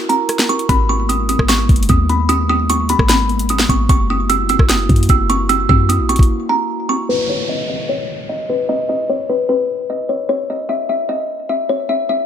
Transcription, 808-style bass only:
0.69 1.37 G#1 loud
1.39 1.68 G#1 loud
1.69 1.89 F#1 loud
1.89 2.95 D#2 loud
2.99 3.66 G#1 loud
3.69 3.89 G#1 loud
3.89 4.57 F#1 loud
4.59 4.88 F#1 loud
4.89 5.09 F#2 loud
5.09 5.67 F#1 loud
5.69 6.01 F#2 loud
5.99 6.18 A#1 loud
6.19 6.29 F#1 loud

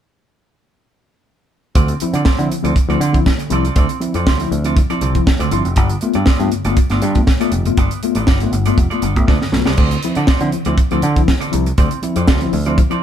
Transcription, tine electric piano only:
1.76 1.89 D3 medium
1.90 1.94 C4 soft
1.90 1.94 E4 soft
2.02 2.15 F3 medium
2.02 2.15 C4 medium
2.02 2.15 E4 medium
2.39 2.52 F3 medium
2.39 2.52 C4 medium
2.39 2.52 E4 medium
2.50 2.64 D3 soft
2.63 2.76 F3 medium
2.63 2.76 C4 medium
2.63 2.76 E4 medium
2.88 3.01 F3 medium
2.88 3.01 C4 soft
2.88 3.01 E4 medium
3.00 3.14 D3 medium
3.13 3.26 F3 medium
3.13 3.24 C4 medium
3.13 3.23 E4 medium
3.25 3.31 C4 soft
3.25 3.31 E4 soft
3.39 3.51 D3 medium
3.50 3.64 F3 medium
3.50 3.64 C4 medium
3.50 3.64 E4 medium
3.75 3.90 D3 medium
3.89 3.94 C4 soft
3.89 3.94 E4 soft
4.00 4.15 F3 medium
4.00 4.15 C4 medium
4.00 4.15 E4 medium
4.39 4.52 F3 medium
4.39 4.52 C4 medium
4.39 4.52 E4 medium
4.51 4.65 D3 medium
4.64 4.77 F3 medium
4.64 4.77 C4 medium
4.64 4.77 E4 medium
4.90 5.02 F3 medium
4.90 5.02 C4 medium
4.90 5.03 E4 medium
5.02 5.16 D3 soft
5.15 5.28 F3 medium
5.15 5.26 C4 medium
5.15 5.25 E4 medium
5.26 5.32 C4 soft
5.26 5.32 E4 soft
5.40 5.52 D3 medium
5.51 5.66 F3 medium
5.51 5.66 C4 medium
5.51 5.66 E4 medium
5.77 5.91 G2 medium
5.77 5.91 D3 medium
5.91 5.95 B3 soft
5.91 5.95 F4 soft
6.02 6.16 A3 medium
6.02 6.16 B3 medium
6.02 6.16 F4 medium
6.40 6.53 A3 medium
6.40 6.53 B3 medium
6.40 6.53 F4 medium
6.53 6.67 G2 soft
6.53 6.67 D3 soft
6.65 6.78 A3 medium
6.65 6.78 B3 medium
6.65 6.78 F4 medium
6.90 7.03 A3 medium
6.90 7.03 B3 medium
6.90 7.03 F4 medium
7.02 7.17 G2 soft
7.02 7.16 D3 medium
7.15 7.28 A3 medium
7.15 7.28 B3 medium
7.15 7.28 F4 medium
7.40 7.53 A3 medium
7.40 7.53 B3 medium
7.40 7.53 F4 medium
7.53 7.67 G2 soft
7.53 7.67 D3 soft
7.66 7.79 A3 medium
7.66 7.79 B3 medium
7.66 7.79 F4 medium
7.78 7.92 G2 medium
7.78 7.92 D3 soft
7.92 7.96 B3 soft
7.92 7.96 F4 soft
8.03 8.17 A3 medium
8.03 8.17 B3 medium
8.03 8.17 F4 medium
8.43 8.54 A3 medium
8.43 8.54 B3 medium
8.43 8.54 F4 medium
8.54 8.67 G2 soft
8.54 8.67 D3 medium
8.67 8.79 A3 medium
8.67 8.79 B3 medium
8.67 8.79 F4 medium
8.92 9.04 A3 medium
8.92 9.04 B3 soft
8.92 9.04 F4 medium
9.04 9.17 G2 medium
9.04 9.17 D3 medium
9.16 9.29 A3 medium
9.16 9.28 B3 medium
9.16 9.29 F4 medium
9.29 9.34 B3 soft
9.29 9.34 F4 soft
9.43 9.54 G2 soft
9.43 9.54 D3 medium
9.54 9.67 A3 medium
9.54 9.67 B3 medium
9.54 9.67 F4 medium
9.80 9.93 D3 medium
9.93 9.97 C4 soft
9.93 9.97 E4 soft
10.04 10.18 F3 medium
10.04 10.18 C4 medium
10.04 10.18 E4 medium
10.41 10.54 F3 medium
10.41 10.54 C4 medium
10.41 10.54 E4 medium
10.53 10.67 D3 medium
10.66 10.78 F3 medium
10.66 10.79 C4 medium
10.66 10.79 E4 medium
10.91 11.03 F3 medium
10.91 11.04 C4 medium
10.91 11.04 E4 medium
11.04 11.17 D3 medium
11.16 11.29 F3 medium
11.16 11.28 C4 medium
11.16 11.27 E4 medium
11.29 11.34 C4 soft
11.29 11.34 E4 soft
11.41 11.53 D3 medium
11.52 11.66 F3 medium
11.52 11.66 C4 medium
11.52 11.66 E4 medium
11.77 11.91 D3 medium
11.90 11.95 C4 soft
11.90 11.96 E4 soft
12.02 12.16 F3 medium
12.02 12.17 C4 medium
12.02 12.17 E4 medium
12.41 12.54 F3 medium
12.41 12.54 C4 medium
12.41 12.54 E4 medium
12.53 12.67 D3 medium
12.66 12.78 F3 medium
12.66 12.79 C4 medium
12.66 12.79 E4 medium
12.90 13.02 F3 medium
12.90 13.02 C4 medium
12.90 13.02 E4 medium

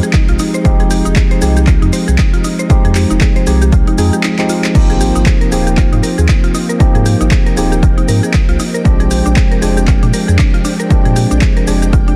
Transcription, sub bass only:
0.28 0.37 A#1 medium
0.65 1.01 F1 loud
1.05 1.14 F1 medium
1.42 1.78 C2 medium
1.82 1.91 F2 medium
2.08 2.17 C2 medium
2.85 3.05 F2 loud
3.10 3.19 F1 loud
3.47 3.83 C2 medium
3.98 4.10 F2 medium
4.75 5.11 G#1 loud
5.16 5.24 G#1 loud
5.52 5.88 D#1 medium
5.92 6.01 G#2 medium
6.18 6.27 D#2 medium
6.95 7.16 G#2 loud
7.21 7.30 G#1 loud
7.57 7.94 D#1 medium
8.08 8.21 G#2 medium
8.49 8.58 C2 medium
8.85 9.22 A#1 loud
9.26 9.35 A#1 loud
9.62 9.99 F1 medium
10.03 10.12 A#2 medium
10.28 10.37 F2 medium
11.05 11.26 A#2 loud
11.31 11.40 A#1 loud
11.67 12.04 F1 medium

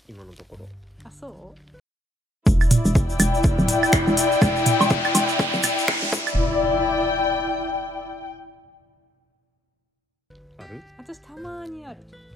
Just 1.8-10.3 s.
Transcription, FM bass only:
2.47 2.77 E1 loud
2.85 3.14 E1 medium
3.20 3.50 E1 medium
3.59 3.87 D1 loud
4.07 4.36 E1 medium
4.42 4.72 E1 loud
4.81 5.09 E1 medium
5.15 5.45 E1 medium
5.54 5.82 D1 loud
6.03 6.12 E1 medium
6.12 6.35 E1 medium

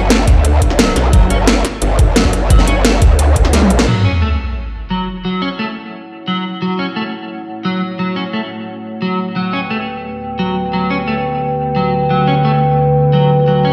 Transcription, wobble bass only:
0.00 0.26 G1 loud
0.28 0.60 D2 loud
0.62 0.95 G1 medium
0.96 1.12 B1 loud
1.13 1.29 G1 loud
1.30 1.63 G1 loud
1.82 2.66 G1 medium
2.68 3.00 G1 loud
3.02 3.86 D2 medium

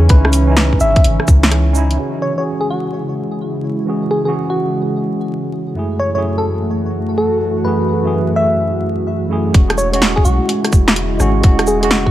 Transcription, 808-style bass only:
0.10 0.80 C#2 loud
0.81 0.95 G#1 loud
1.05 1.19 G#1 medium
1.28 1.98 C#2 medium
9.55 10.24 E1 loud
10.26 10.40 B1 loud
10.73 11.19 E1 loud
11.20 11.42 G#1 medium
11.44 12.11 E1 loud

